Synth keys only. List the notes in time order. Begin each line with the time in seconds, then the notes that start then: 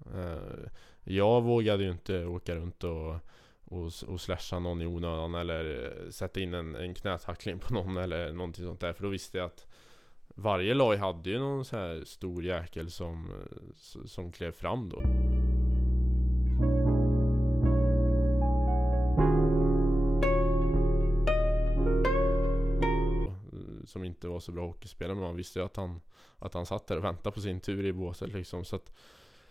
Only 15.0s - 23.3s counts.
Already playing: B2 A3 D4 E4 G#4
16.58 B2 A3 D4 E4 C#5
16.84 B2 A3 D4 E4 G#4
17.62 B2 A3 D4 E4 C#5
18.41 G#5
18.67 F#5
18.93 C#5
19.17 D#3 C#4 F4 F#4 G#4
20.72 D#3 C#4 F4 F#4 G#4
21.76 D#3 C#4 F4 F#4 G#4
21.86 A#4
22.79 D#3 C#4 F4 F#4 G#4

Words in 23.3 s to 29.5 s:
eh, Som inte var så bra hockeyspelare. Men man visste ju att han Att han satt där och väntade på sin tur i båset liksom. Så att